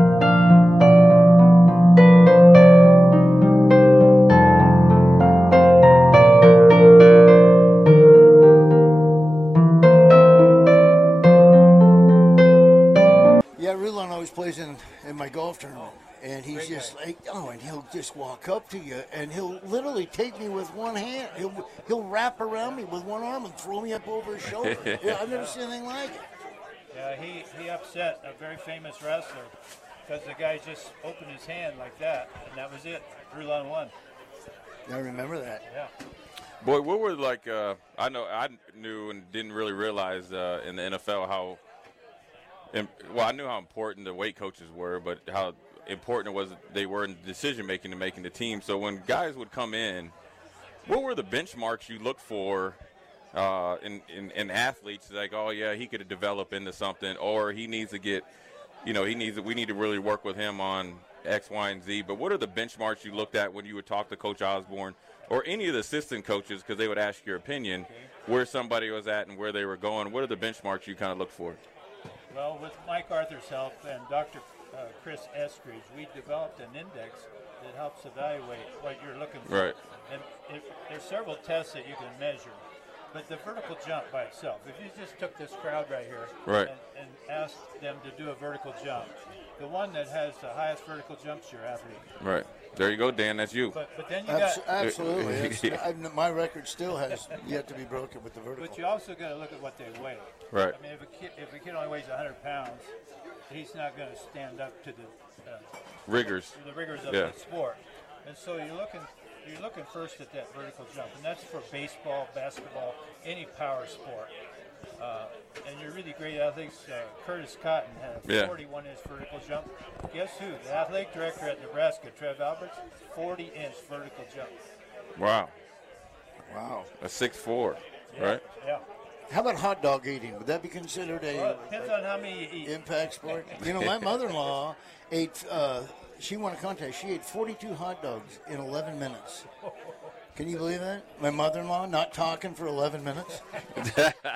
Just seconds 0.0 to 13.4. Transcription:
0.00 0.85 A#2 medium
0.00 0.48 F3 soft
0.00 0.86 A#3 soft
0.00 0.21 F5 medium
0.00 0.85 G5 medium
0.21 1.97 D4 soft
0.21 1.88 F5 medium
0.50 0.85 F3 soft
0.80 2.60 B2 medium
0.80 2.54 D5 medium
1.10 1.66 F3 soft
1.39 2.60 B3 soft
1.68 2.25 F3 soft
1.97 3.18 D4 soft
1.97 2.33 B4 medium
2.26 2.60 F3 medium
2.26 3.70 C5 medium
2.54 4.35 C3 medium
2.54 4.39 D5 medium
2.83 3.40 G3 soft
3.12 5.83 D#4 medium
3.42 3.99 G3 soft
3.70 6.06 G4 soft
3.70 5.52 C5 medium
4.01 4.35 G3 medium
4.29 6.17 F2 medium
4.29 6.48 A4 medium
4.59 5.19 C3 soft
4.90 6.19 A3 medium
5.20 5.82 C3 soft
5.20 5.51 F5 medium
5.51 8.51 C4 soft
5.51 7.27 C5 medium
5.51 7.18 F5 medium
5.83 6.17 C3 soft
5.83 7.23 A#5 medium
6.12 7.91 A#2 medium
6.12 6.99 D5 medium
6.42 7.91 F3 soft
6.42 6.50 A#4 medium
6.70 7.92 D4 medium
6.70 7.86 A#4 medium
7.00 9.52 F4 soft
7.00 8.84 D5 loud
7.27 9.25 C5 medium
7.86 9.60 D#3 medium
7.86 9.98 A#4 medium
8.14 8.70 A#3 medium
8.42 10.77 G4 medium
8.70 9.83 A#3 medium
9.55 11.29 E3 medium
9.83 11.87 A#3 medium
9.83 11.23 C5 medium
10.10 11.52 C4 medium
10.10 11.83 E5 medium
10.39 11.30 E4 medium
10.66 12.51 D5 medium
11.24 13.01 F3 medium
11.24 12.38 C5 medium
11.53 12.09 C4 soft
11.81 13.41 A4 soft
12.09 13.41 C4 soft
12.38 13.41 C5 medium
12.95 13.41 A#2 medium
12.95 13.41 G3 medium
12.95 13.41 A#3 medium
12.95 13.41 D5 medium
13.25 13.41 D4 soft

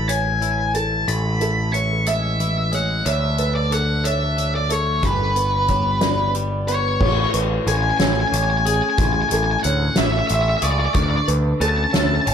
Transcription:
0.00 1.04 A1 soft
0.00 0.75 A2 medium
0.00 0.40 E3 soft
0.08 0.75 C#5 medium
0.08 0.75 G#5 medium
0.08 closed hi-hat medium
0.42 1.40 E3 soft
0.42 closed hi-hat soft
0.74 1.39 A4 medium
0.74 1.09 A5 medium
0.74 closed hi-hat soft
1.08 3.02 A1 medium
1.08 2.73 A2 medium
1.08 1.73 B5 medium
1.08 closed hi-hat medium
1.41 1.72 E3 soft
1.41 1.74 A4 medium
1.41 closed hi-hat soft
1.73 2.39 E3 soft
1.73 2.07 C#5 medium
1.73 2.07 C#6 medium
1.73 closed hi-hat soft
2.06 2.71 G#3 soft
2.06 2.75 E5 medium
2.06 2.73 E5 medium
2.06 closed hi-hat medium
2.40 3.05 E3 medium
2.40 closed hi-hat soft
2.72 3.05 G#3 medium
2.72 3.05 C#5 medium
2.72 3.08 F#5 medium
2.72 closed hi-hat soft
3.05 5.00 D2 medium
3.05 3.69 D3 medium
3.05 3.39 C#5 medium
3.05 3.55 E5 medium
3.05 closed hi-hat medium
3.38 4.03 A3 soft
3.38 3.72 B4 medium
3.38 closed hi-hat soft
3.55 3.72 D5 medium
3.71 4.35 D3 soft
3.71 4.05 A4 soft
3.71 4.06 F#5 medium
3.71 closed hi-hat soft
4.04 4.68 A3 medium
4.04 4.71 C#5 medium
4.04 4.55 E5 medium
4.04 closed hi-hat medium
4.37 5.02 D3 medium
4.37 closed hi-hat medium
4.55 4.72 D5 medium
4.69 5.03 A3 medium
4.69 5.36 A4 medium
4.69 5.05 C#5 medium
4.69 closed hi-hat medium
5.03 6.97 G1 medium
5.03 5.68 G3 medium
5.03 6.32 B4 medium
5.03 kick medium
5.03 closed hi-hat medium
5.36 6.01 B3 medium
5.36 5.69 B4 medium
5.36 closed hi-hat medium
5.68 6.34 G3 soft
5.68 6.02 C#5 soft
5.68 kick medium
5.68 closed hi-hat soft
6.01 6.67 B3 medium
6.01 6.67 D5 medium
6.01 snare medium
6.01 closed hi-hat medium
6.35 7.01 G3 medium
6.35 closed hi-hat soft
6.68 7.01 B3 medium
6.68 7.01 B4 medium
6.68 7.30 C#5 medium
6.68 closed hi-hat medium
7.01 7.25 A1 medium
7.01 8.65 A2 medium
7.01 7.34 C#5 medium
7.01 kick loud
7.01 crash medium
7.33 7.58 A1 medium
7.33 7.67 B4 medium
7.33 closed hi-hat medium
7.67 7.91 A1 medium
7.67 8.32 C#4 medium
7.67 8.00 A4 medium
7.67 7.75 G#5 loud
7.67 closed hi-hat medium
7.75 7.82 G#5 medium
7.82 7.89 G#5 medium
7.91 7.97 G#5 medium
7.98 8.24 A1 medium
7.98 9.96 A3 medium
7.98 8.65 C#5 medium
7.98 8.05 G#5 medium
7.98 snare loud
7.98 closed hi-hat medium
8.05 8.13 G#5 medium
8.13 8.20 G#5 medium
8.20 8.27 G#5 medium
8.28 8.35 G#5 medium
8.32 8.80 A1 medium
8.32 10.98 C#4 medium
8.32 8.43 G#5 medium
8.32 closed hi-hat medium
8.44 8.50 G#5 medium
8.50 8.57 G#5 medium
8.57 8.65 G#5 medium
8.65 10.30 G#4 medium
8.65 9.31 G#4 medium
8.65 8.74 G#5 medium
8.65 closed hi-hat medium
8.74 8.82 G#5 medium
8.82 8.89 G#5 medium
8.90 8.98 G#5 medium
8.98 9.22 A1 medium
8.98 10.63 A2 medium
8.98 9.05 G#5 medium
8.98 kick loud
8.98 closed hi-hat medium
9.05 9.12 G#5 medium
9.13 9.21 G#5 medium
9.22 9.29 G#5 medium
9.29 9.56 A1 medium
9.29 9.65 A4 medium
9.29 9.36 G#5 medium
9.29 closed hi-hat medium
9.36 9.44 G#5 medium
9.44 9.51 G#5 medium
9.51 9.59 G#5 medium
9.60 9.97 F#5 medium
9.60 9.63 G#5 medium
9.64 9.89 D2 medium
9.64 9.97 C#5 medium
9.64 closed hi-hat medium
9.96 10.21 A1 medium
9.96 10.95 A3 medium
9.96 10.04 E5 medium
9.96 10.63 E5 medium
9.96 snare loud
9.96 closed hi-hat medium
10.05 10.12 E5 medium
10.12 10.18 E5 medium
10.19 10.26 E5 medium
10.27 10.54 A1 medium
10.27 10.34 E5 medium
10.27 closed hi-hat medium
10.34 10.42 E5 medium
10.42 10.49 E5 medium
10.49 10.57 E5 medium
10.58 10.63 E5 medium
10.58 closed hi-hat medium
10.62 10.86 C#2 medium
10.62 10.95 G#4 medium
10.62 10.71 D5 medium
10.62 10.93 C#6 medium
10.71 10.79 D5 medium
10.80 10.85 D5 medium
10.86 10.93 D5 medium
10.94 11.19 D2 medium
10.94 12.33 D3 medium
10.94 11.02 D5 medium
10.94 11.28 C#6 medium
10.94 kick loud
10.94 closed hi-hat medium
11.03 11.09 D5 medium
11.10 11.17 D5 medium
11.17 11.25 D5 soft
11.27 11.52 D2 medium
11.27 11.61 B4 medium
11.27 closed hi-hat medium
11.60 11.85 D2 medium
11.60 12.25 C#4 medium
11.60 11.94 A4 medium
11.60 11.69 A5 medium
11.60 closed hi-hat medium
11.69 11.77 A5 medium
11.77 11.83 A5 medium
11.84 11.91 A5 medium
11.91 12.18 D2 medium
11.91 12.33 A3 medium
11.91 12.33 C#5 medium
11.91 11.99 A5 medium
11.91 snare loud
11.91 closed hi-hat medium
12.00 12.06 A5 medium
12.07 12.14 A5 medium
12.15 12.21 A5 medium
12.21 12.28 A5 medium
12.26 12.33 G#1 medium
12.26 12.33 C#4 medium
12.26 12.33 A5 medium
12.26 closed hi-hat medium

